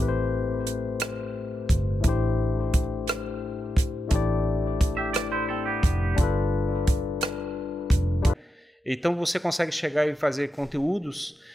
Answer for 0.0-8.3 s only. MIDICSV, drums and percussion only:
0, 0, Header, 1, 2, 480
1, 0, Start_track
1, 0, Tempo, 689655
1, 1420, Time_signature, 6, 3, 24, 8
1, 5802, End_track
2, 0, Start_track
2, 0, Title_t, "Drums"
2, 464, Note_on_c, 9, 42, 69
2, 534, Note_off_c, 9, 42, 0
2, 695, Note_on_c, 9, 42, 66
2, 708, Note_on_c, 9, 37, 97
2, 765, Note_off_c, 9, 42, 0
2, 778, Note_off_c, 9, 37, 0
2, 1178, Note_on_c, 9, 36, 94
2, 1183, Note_on_c, 9, 42, 67
2, 1248, Note_off_c, 9, 36, 0
2, 1253, Note_off_c, 9, 42, 0
2, 1419, Note_on_c, 9, 42, 66
2, 1421, Note_on_c, 9, 36, 83
2, 1488, Note_off_c, 9, 42, 0
2, 1491, Note_off_c, 9, 36, 0
2, 1905, Note_on_c, 9, 42, 63
2, 1906, Note_on_c, 9, 36, 88
2, 1974, Note_off_c, 9, 42, 0
2, 1975, Note_off_c, 9, 36, 0
2, 2140, Note_on_c, 9, 42, 73
2, 2153, Note_on_c, 9, 37, 93
2, 2210, Note_off_c, 9, 42, 0
2, 2223, Note_off_c, 9, 37, 0
2, 2621, Note_on_c, 9, 36, 96
2, 2631, Note_on_c, 9, 42, 77
2, 2690, Note_off_c, 9, 36, 0
2, 2700, Note_off_c, 9, 42, 0
2, 2858, Note_on_c, 9, 42, 74
2, 2861, Note_on_c, 9, 36, 93
2, 2928, Note_off_c, 9, 42, 0
2, 2931, Note_off_c, 9, 36, 0
2, 3346, Note_on_c, 9, 36, 88
2, 3348, Note_on_c, 9, 42, 63
2, 3415, Note_off_c, 9, 36, 0
2, 3417, Note_off_c, 9, 42, 0
2, 3578, Note_on_c, 9, 42, 72
2, 3592, Note_on_c, 9, 37, 90
2, 3648, Note_off_c, 9, 42, 0
2, 3661, Note_off_c, 9, 37, 0
2, 4058, Note_on_c, 9, 36, 93
2, 4065, Note_on_c, 9, 42, 78
2, 4128, Note_off_c, 9, 36, 0
2, 4134, Note_off_c, 9, 42, 0
2, 4300, Note_on_c, 9, 42, 65
2, 4301, Note_on_c, 9, 36, 97
2, 4369, Note_off_c, 9, 42, 0
2, 4370, Note_off_c, 9, 36, 0
2, 4784, Note_on_c, 9, 42, 64
2, 4785, Note_on_c, 9, 36, 86
2, 4853, Note_off_c, 9, 42, 0
2, 4855, Note_off_c, 9, 36, 0
2, 5018, Note_on_c, 9, 42, 62
2, 5032, Note_on_c, 9, 37, 101
2, 5088, Note_off_c, 9, 42, 0
2, 5101, Note_off_c, 9, 37, 0
2, 5499, Note_on_c, 9, 36, 91
2, 5507, Note_on_c, 9, 42, 82
2, 5569, Note_off_c, 9, 36, 0
2, 5577, Note_off_c, 9, 42, 0
2, 5740, Note_on_c, 9, 42, 72
2, 5741, Note_on_c, 9, 36, 97
2, 5802, Note_off_c, 9, 36, 0
2, 5802, Note_off_c, 9, 42, 0
2, 5802, End_track
0, 0, End_of_file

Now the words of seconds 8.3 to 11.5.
Então você consegue chegar e fazer conteúdos